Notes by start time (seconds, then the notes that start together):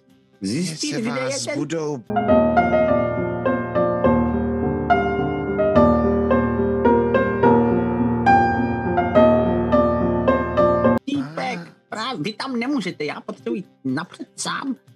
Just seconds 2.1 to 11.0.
Already playing: D#1 D#2 A#2 G#3 A#4 G5
2.16 F5
2.28 D#1 D#2 D#5
2.57 F3 F5
2.72 D#5
2.88 A#2 D5
3.17 F3
3.46 A#2 C5
3.75 F3 D5
4.04 D#1 D#2 C5
4.32 G3
4.62 D3
4.90 G3 F5
5.19 D3
5.47 G3
5.58 D#5
5.75 D#1 D#2 D5
6.04 G3
6.31 A#2 C5
6.57 G3
6.85 A#2 A#4
7.14 G3 C5
7.43 D#1 D#2 A#4
7.71 F3
7.99 A#2
8.26 F3 G5
8.57 A#2
8.85 F3
8.97 F5
9.15 D#1 D#2 D#5
9.44 F3
9.72 A#2 D5
10.01 F3
10.28 A#2 C5
10.57 F3 D5
10.84 D#1 D#2 C5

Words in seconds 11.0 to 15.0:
týpek. Právě, vy tam nemůžete, já potřebuji napřed sám,